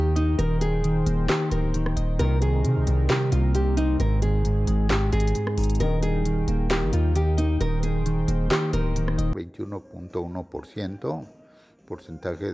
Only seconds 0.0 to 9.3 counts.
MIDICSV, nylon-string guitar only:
0, 0, Header, 1, 2, 480
1, 0, Start_track
1, 0, Key_signature, -3, "major"
1, 0, Tempo, 451128
1, 414, Time_signature, 4, 2, 24, 8
1, 9929, End_track
2, 0, Start_track
2, 0, Title_t, "Nylon-string guitar"
2, 0, Program_c, 0, 24
2, 0, Note_on_c, 0, 67, 83
2, 133, Note_off_c, 0, 67, 0
2, 172, Note_on_c, 0, 63, 93
2, 373, Note_off_c, 0, 63, 0
2, 410, Note_on_c, 0, 70, 107
2, 611, Note_off_c, 0, 70, 0
2, 652, Note_on_c, 0, 68, 81
2, 1330, Note_off_c, 0, 68, 0
2, 1373, Note_on_c, 0, 67, 88
2, 1574, Note_off_c, 0, 67, 0
2, 1614, Note_on_c, 0, 70, 82
2, 2291, Note_off_c, 0, 70, 0
2, 2333, Note_on_c, 0, 70, 109
2, 2533, Note_off_c, 0, 70, 0
2, 2573, Note_on_c, 0, 68, 74
2, 3251, Note_off_c, 0, 68, 0
2, 3294, Note_on_c, 0, 67, 89
2, 3494, Note_off_c, 0, 67, 0
2, 3534, Note_on_c, 0, 65, 81
2, 3734, Note_off_c, 0, 65, 0
2, 3775, Note_on_c, 0, 67, 87
2, 3975, Note_off_c, 0, 67, 0
2, 4012, Note_on_c, 0, 63, 93
2, 4213, Note_off_c, 0, 63, 0
2, 4256, Note_on_c, 0, 70, 105
2, 4455, Note_off_c, 0, 70, 0
2, 4491, Note_on_c, 0, 68, 82
2, 5170, Note_off_c, 0, 68, 0
2, 5212, Note_on_c, 0, 67, 85
2, 5413, Note_off_c, 0, 67, 0
2, 5454, Note_on_c, 0, 68, 80
2, 6131, Note_off_c, 0, 68, 0
2, 6174, Note_on_c, 0, 70, 108
2, 6374, Note_off_c, 0, 70, 0
2, 6411, Note_on_c, 0, 68, 75
2, 7090, Note_off_c, 0, 68, 0
2, 7133, Note_on_c, 0, 67, 87
2, 7334, Note_off_c, 0, 67, 0
2, 7373, Note_on_c, 0, 65, 77
2, 7574, Note_off_c, 0, 65, 0
2, 7614, Note_on_c, 0, 67, 83
2, 7814, Note_off_c, 0, 67, 0
2, 7853, Note_on_c, 0, 63, 89
2, 8054, Note_off_c, 0, 63, 0
2, 8093, Note_on_c, 0, 70, 107
2, 8294, Note_off_c, 0, 70, 0
2, 8333, Note_on_c, 0, 68, 79
2, 9011, Note_off_c, 0, 68, 0
2, 9053, Note_on_c, 0, 67, 88
2, 9253, Note_off_c, 0, 67, 0
2, 9294, Note_on_c, 0, 70, 84
2, 9929, Note_off_c, 0, 70, 0
2, 9929, End_track
0, 0, End_of_file